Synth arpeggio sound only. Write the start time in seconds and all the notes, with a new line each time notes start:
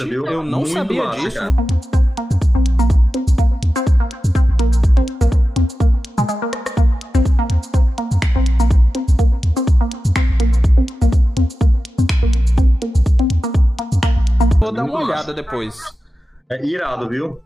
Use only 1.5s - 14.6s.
1.58 A#3
1.93 C4
2.18 A#3
2.55 C4
2.79 A#3
3.14 C4
3.38 A#3
3.76 C4
4.00 A#3
4.35 C4
4.59 A#3
4.97 C4
5.21 A#3
5.56 C4
5.80 A#3
6.18 G#3
6.29 G#3
6.42 A#3
6.77 A#3
7.15 C4
7.39 A#3
7.74 C4
7.98 A#3
8.36 C4
8.60 A#3
8.95 C4
9.19 A#3
9.56 C4
9.81 A#3
10.16 C4
10.40 A#3
10.78 C4
11.02 A#3
11.37 C4
11.61 A#3
11.98 C4
12.23 A#3
12.58 C4
12.82 A#3
13.19 C4
13.44 A#3
13.79 A#3
14.03 A#3
14.40 A#3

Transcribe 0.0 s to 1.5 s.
Eu não Muito sabia massa, disso, cara.